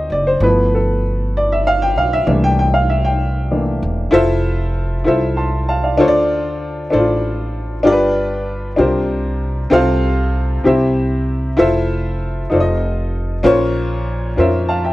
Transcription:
0.00 0.44 F#3 medium
0.00 0.44 C4 medium
0.00 0.43 D#4 medium
0.00 0.27 C5 medium
0.00 0.12 D5 medium
0.00 0.43 D#5 medium
0.00 0.43 F#5 loud
0.00 0.43 G5 medium
0.00 0.44 A5 medium
0.10 0.39 F#1 medium
0.10 0.27 D5 medium
0.27 0.42 C5 medium
0.40 1.92 G1 loud
0.40 2.23 F3 medium
0.40 2.23 A3 soft
0.40 2.24 B3 medium
0.40 2.24 E4 medium
0.40 0.74 B4 medium
0.75 1.03 A4 medium
1.37 1.52 D5 medium
1.52 1.67 E5 medium
1.67 1.82 F5 medium
1.82 1.97 G5 medium
1.96 2.24 B1 medium
1.96 2.13 F5 medium
2.13 2.44 E5 medium
2.27 3.78 C2 loud
2.27 3.16 E3 medium
2.27 3.16 A3 medium
2.27 3.16 A#3 medium
2.27 3.17 D4 medium
2.44 2.58 G5 loud
2.59 2.75 G5 medium
2.74 2.79 F5 medium
2.90 3.05 E5 medium
3.05 3.63 G5 medium
3.51 3.79 E3 soft
3.51 3.79 A3 soft
3.51 3.79 A#3 soft
3.51 3.79 D4 medium
3.82 4.11 E1 medium
4.11 5.02 F1 medium
4.11 4.94 E4 loud
4.11 4.95 F4 loud
4.11 4.95 A4 loud
4.11 4.95 C5 loud
4.11 4.96 E5 loud
5.04 6.00 C2 medium
5.04 5.88 E4 medium
5.04 5.88 F4 medium
5.04 5.89 A4 medium
5.04 5.89 C5 medium
5.04 5.38 E5 medium
5.37 5.67 A5 medium
5.37 5.66 C6 medium
5.68 5.82 F5 medium
5.68 5.83 A5 medium
5.84 6.06 D5 medium
5.84 6.13 F5 medium
5.97 6.89 D2 loud
5.97 6.88 D3 medium
5.97 6.81 D4 loud
5.97 6.81 F4 medium
5.97 6.82 A4 medium
5.97 6.82 C5 medium
5.97 6.06 C#5 loud
6.08 6.86 D5 loud
6.90 7.86 A1 medium
6.90 7.74 D4 medium
6.90 6.98 E4 medium
6.90 7.75 A4 medium
6.90 7.75 C5 medium
6.90 7.76 D5 medium
6.98 7.78 F4 medium
7.83 8.75 G1 loud
7.83 8.74 G2 medium
7.83 8.67 D4 loud
7.83 8.67 F4 medium
7.83 8.68 G4 medium
7.83 7.92 A#4 medium
7.83 8.69 D5 loud
7.92 8.71 B4 medium
8.76 9.68 C2 medium
8.76 9.68 C3 medium
8.76 9.60 D4 medium
8.76 9.60 F4 medium
8.76 9.61 G4 medium
8.76 9.61 A#4 medium
8.76 9.62 C5 medium
9.70 10.61 C2 loud
9.70 10.61 C3 medium
9.70 10.54 C4 loud
9.70 10.54 F4 loud
9.70 10.55 A4 loud
9.70 10.55 C5 loud
9.70 10.55 F5 loud
10.64 11.55 C2 medium
10.64 11.55 C3 medium
10.64 11.47 C4 medium
10.64 11.47 E4 medium
10.64 11.48 G4 medium
10.64 11.48 C5 medium
10.64 11.49 E5 medium
11.57 12.48 F1 medium
11.57 12.40 E4 medium
11.57 12.41 F4 medium
11.57 12.41 A4 medium
11.57 12.41 C5 medium
11.57 12.42 E5 loud
12.50 13.41 F1 medium
12.50 13.33 D#4 medium
12.50 13.34 F4 medium
12.50 13.35 A4 medium
12.50 13.35 C5 medium
12.50 12.59 D5 medium
12.60 13.39 D#5 medium
13.43 14.34 A#1 loud
13.43 14.34 A#2 medium
13.43 14.27 C#4 loud
13.43 14.27 F4 loud
13.43 14.28 A#4 medium
13.43 14.28 C5 loud
13.43 14.29 C#5 loud
14.36 14.92 F2 medium
14.36 14.92 C#4 medium
14.36 14.92 F4 medium
14.36 14.69 A#4 medium
14.36 14.70 C5 medium
14.36 14.70 E5 medium
14.69 14.84 F5 medium
14.69 14.92 A5 medium
14.84 14.92 E5 medium
14.84 14.92 G5 medium

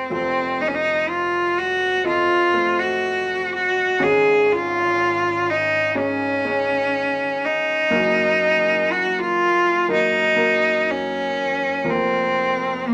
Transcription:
0.00 0.10 F3 medium
0.00 0.10 C4 soft
0.00 0.11 C4 medium
0.00 0.11 A4 soft
0.00 0.11 C5 medium
0.00 2.05 D#5 medium
0.10 3.97 F1 soft
0.10 3.97 F2 soft
0.10 1.85 F3 medium
0.10 1.85 C4 soft
0.10 0.62 C4 medium
0.10 1.85 A4 soft
0.10 1.85 C5 medium
0.61 0.69 D#4 medium
0.68 0.76 C#4 medium
0.75 1.10 D#4 medium
1.09 1.60 F4 medium
1.58 2.06 F#4 medium
2.04 2.48 F3 soft
2.04 2.48 C4 medium
2.04 2.81 F4 medium
2.04 2.49 A4 soft
2.04 2.49 D#5 medium
2.54 3.85 A3 medium
2.54 3.85 C4 soft
2.54 3.85 A4 soft
2.54 3.85 C5 medium
2.79 3.52 F#4 medium
3.54 4.05 F#4 medium
3.99 7.87 G#1 medium
3.99 7.87 G#2 soft
3.99 5.74 G#3 medium
3.99 5.74 C#4 medium
3.99 5.74 D#4 medium
3.99 5.74 C#5 medium
4.03 4.54 G#4 medium
4.53 5.52 F4 medium
5.50 5.99 D#4 medium
5.95 6.39 G#3 soft
5.95 6.39 C#4 soft
5.95 7.47 C#4 medium
5.95 6.39 D#4 medium
5.95 6.39 C#5 medium
6.45 7.76 G#3 medium
6.45 7.76 C#4 medium
6.45 7.76 D#4 soft
6.45 7.76 C#5 medium
7.45 8.93 D#4 medium
7.91 11.80 F#1 medium
7.91 11.80 F#2 soft
7.91 9.66 F#3 medium
7.91 9.66 A#3 medium
7.91 9.66 D#4 medium
7.91 9.66 A#4 medium
8.92 9.20 F#4 medium
9.19 9.90 F4 medium
9.88 10.32 F#3 medium
9.88 10.32 A#3 soft
9.88 10.32 D#4 soft
9.88 10.32 A#4 medium
9.93 10.92 D#4 medium
10.36 11.68 F#3 medium
10.36 11.68 A#3 soft
10.36 11.68 D#4 soft
10.36 11.68 A#4 medium
10.91 11.92 C#4 medium
11.84 12.94 F1 soft
11.84 12.94 F2 medium
11.84 12.94 F3 medium
11.84 12.94 A#3 medium
11.84 12.94 C4 medium
11.84 12.94 A#4 medium
11.90 12.88 C4 medium
12.87 12.94 A#3 medium

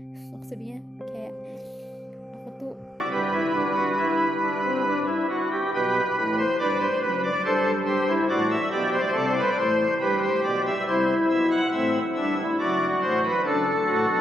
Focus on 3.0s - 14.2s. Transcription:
3.12 5.00 G1 medium
3.12 4.99 G2 medium
3.12 3.31 G4 medium
3.12 4.99 B4 medium
3.33 3.52 E4 medium
3.54 3.73 D4 medium
3.76 3.95 F#4 medium
3.98 4.25 E4 medium
4.42 4.61 D4 medium
4.64 4.83 C4 medium
4.87 5.06 D4 medium
5.07 5.26 E4 medium
5.30 5.49 F#4 medium
5.51 5.70 G4 medium
5.74 6.01 B1 medium
5.74 6.00 B2 medium
5.74 6.01 G4 medium
5.74 6.15 B4 medium
6.17 6.44 A1 medium
6.17 6.44 A2 medium
6.17 6.35 B4 medium
6.38 6.56 C5 medium
6.59 6.86 G1 medium
6.59 6.86 G2 medium
6.59 6.86 B4 medium
6.59 6.78 D5 medium
6.80 6.99 C5 medium
7.03 7.29 F#1 medium
7.03 7.29 F#2 medium
7.03 7.21 B4 medium
7.24 7.42 D5 medium
7.45 8.18 G1 medium
7.45 8.18 G2 medium
7.45 7.72 A4 medium
7.45 7.71 C5 medium
7.86 8.05 G4 loud
7.86 8.13 C5 medium
8.08 8.27 E4 medium
8.29 8.55 A1 medium
8.29 8.56 A2 medium
8.29 8.56 F#4 loud
8.29 8.47 D5 medium
8.50 8.69 E5 medium
8.71 8.98 B1 medium
8.71 8.98 B2 medium
8.71 8.98 G4 loud
8.71 8.90 D5 medium
8.93 9.01 C5 medium
9.01 9.09 D5 medium
9.07 9.16 C5 medium
9.11 9.40 C2 loud
9.11 9.39 C3 medium
9.11 9.32 A4 loud
9.17 9.25 D5 medium
9.26 9.34 C5 medium
9.33 9.41 D5 medium
9.38 9.55 B4 loud
9.42 9.49 C5 medium
9.49 9.57 D5 medium
9.58 9.84 A1 medium
9.58 9.84 A2 medium
9.58 9.95 C5 loud
10.00 10.27 G1 medium
10.00 10.27 G2 medium
10.00 10.74 G4 loud
10.00 10.19 B4 medium
10.22 10.41 C5 medium
10.43 10.70 B1 medium
10.43 10.70 B2 medium
10.43 10.62 D5 medium
10.67 10.84 E5 medium
10.87 11.14 C2 medium
10.87 11.14 C3 medium
10.87 11.61 E4 medium
10.87 11.14 C5 medium
11.30 11.56 B1 medium
11.30 11.56 B2 medium
11.30 11.48 E5 medium
11.51 11.69 F#5 medium
11.72 11.99 A1 medium
11.72 11.99 A2 medium
11.72 11.99 C4 medium
11.72 11.99 E5 medium
12.15 12.42 G1 medium
12.15 12.42 G2 medium
12.15 12.34 D4 medium
12.15 12.42 E5 medium
12.38 12.56 E4 medium
12.59 12.86 F#1 medium
12.59 12.86 F#2 medium
12.59 13.32 F#4 medium
12.59 12.86 D5 medium
13.02 13.28 A1 medium
13.02 13.28 A2 medium
13.02 13.20 C5 medium
13.24 13.41 B4 medium
13.45 13.71 F#1 medium
13.45 13.71 F#2 medium
13.45 13.71 D4 medium
13.45 14.21 A4 medium
13.87 14.05 A1 medium
13.87 14.05 A2 medium
13.87 14.21 F#4 medium
14.08 14.21 B1 medium
14.08 14.21 B2 medium

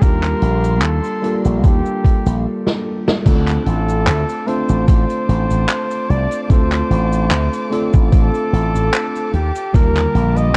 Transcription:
0.00 0.33 D#2 loud
0.00 1.18 G3 medium
0.00 1.18 A#3 medium
0.00 1.19 D4 medium
0.00 1.19 F4 medium
0.00 2.41 G4 medium
0.00 1.20 G4 medium
0.00 1.25 A4 loud
0.00 0.84 A#4 loud
0.00 2.41 F5 medium
0.00 2.41 A5 medium
0.00 2.42 C6 medium
0.00 kick loud
0.00 closed hi-hat medium
0.00 cabasa medium
0.23 clap soft
0.23 closed hi-hat soft
0.23 cabasa soft
0.42 0.83 A#1 loud
0.42 closed hi-hat medium
0.64 closed hi-hat medium
0.64 cabasa medium
0.82 0.99 D#2 loud
0.82 1.38 A4 loud
0.82 clap loud
0.82 closed hi-hat medium
0.82 cabasa medium
1.04 closed hi-hat medium
1.04 cabasa medium
1.22 2.44 G3 medium
1.22 2.45 A#3 medium
1.22 2.45 D4 medium
1.22 2.45 F4 medium
1.22 2.46 A4 loud
1.22 closed hi-hat medium
1.44 1.64 A#1 medium
1.44 closed hi-hat medium
1.44 cabasa medium
1.64 1.80 D#2 medium
1.64 2.41 G4 medium
1.64 kick loud
1.64 closed hi-hat medium
1.64 cabasa medium
1.85 cabasa soft
2.04 kick loud
2.04 closed hi-hat medium
2.26 2.45 A#1 medium
2.26 closed hi-hat medium
2.26 cabasa medium
2.67 snare medium
3.08 snare loud
3.24 3.57 D2 loud
3.24 4.42 A3 medium
3.24 4.43 C4 medium
3.24 4.43 D4 medium
3.24 4.44 F4 medium
3.24 4.44 A4 medium
3.24 9.30 C5 medium
3.24 10.57 F5 medium
3.24 10.57 A5 medium
3.24 10.57 D6 medium
3.24 kick loud
3.24 closed hi-hat loud
3.24 crash loud
3.24 cabasa medium
3.48 clap soft
3.48 closed hi-hat medium
3.48 cabasa soft
3.66 4.07 A1 loud
3.66 4.49 A4 loud
3.66 closed hi-hat medium
3.88 closed hi-hat soft
3.88 cabasa medium
4.07 4.23 D2 loud
4.07 clap loud
4.07 closed hi-hat loud
4.07 cabasa medium
4.29 closed hi-hat medium
4.29 cabasa medium
4.46 6.45 A3 medium
4.46 6.46 C4 medium
4.46 6.46 D4 medium
4.46 6.46 F4 medium
4.46 6.47 A4 loud
4.46 4.88 C5 loud
4.46 closed hi-hat medium
4.69 4.83 A1 medium
4.69 closed hi-hat medium
4.69 cabasa medium
4.88 5.04 A1 loud
4.88 6.12 C5 loud
4.88 kick loud
4.88 closed hi-hat loud
4.88 cabasa medium
5.10 closed hi-hat medium
5.10 cabasa soft
5.29 5.45 A1 loud
5.29 closed hi-hat medium
5.50 5.65 A1 medium
5.50 closed hi-hat medium
5.50 cabasa medium
5.69 clap loud
5.69 closed hi-hat loud
5.69 cabasa medium
5.91 closed hi-hat medium
5.91 cabasa medium
6.10 6.26 C2 medium
6.10 6.43 D5 loud
6.10 closed hi-hat medium
6.31 closed hi-hat medium
6.31 cabasa medium
6.44 6.52 D5 medium
6.49 6.81 D2 loud
6.49 7.67 A3 medium
6.49 7.67 C4 medium
6.49 7.67 D4 medium
6.49 7.68 F4 medium
6.49 7.68 A4 medium
6.49 7.87 C5 loud
6.49 kick loud
6.49 closed hi-hat medium
6.49 cabasa medium
6.72 clap soft
6.72 closed hi-hat medium
6.72 cabasa soft
6.91 7.31 A1 loud
6.91 closed hi-hat medium
7.12 closed hi-hat medium
7.12 cabasa medium
7.31 7.48 D2 loud
7.31 clap loud
7.31 closed hi-hat medium
7.31 cabasa medium
7.53 closed hi-hat medium
7.53 cabasa soft
7.70 9.31 A3 medium
7.70 9.31 C4 medium
7.70 9.32 D4 medium
7.70 9.32 F4 medium
7.70 9.32 A4 loud
7.70 closed hi-hat medium
7.93 8.08 A1 medium
7.93 kick loud
7.93 closed hi-hat medium
7.93 cabasa medium
8.12 8.29 A1 loud
8.12 9.30 A4 loud
8.12 kick loud
8.12 closed hi-hat loud
8.12 cabasa medium
8.34 closed hi-hat medium
8.34 cabasa soft
8.53 8.69 A1 medium
8.53 closed hi-hat medium
8.75 8.89 A1 medium
8.75 closed hi-hat medium
8.75 cabasa medium
8.93 clap loud
8.93 closed hi-hat medium
8.93 cabasa medium
9.15 closed hi-hat medium
9.15 cabasa soft
9.34 9.50 D#2 medium
9.34 10.57 G4 medium
9.34 9.76 G4 loud
9.34 closed hi-hat medium
9.56 closed hi-hat medium
9.56 cabasa medium
9.73 10.06 D#2 loud
9.73 10.57 D3 medium
9.73 10.57 G3 medium
9.73 10.57 A#3 medium
9.73 10.57 F4 medium
9.73 10.39 A#4 loud
9.73 10.57 A#4 medium
9.73 kick loud
9.73 closed hi-hat medium
9.73 cabasa medium
9.96 clap soft
9.96 closed hi-hat medium
9.96 cabasa soft
10.15 10.55 A#1 loud
10.15 closed hi-hat medium
10.36 10.57 D#5 loud
10.36 closed hi-hat medium
10.36 cabasa medium

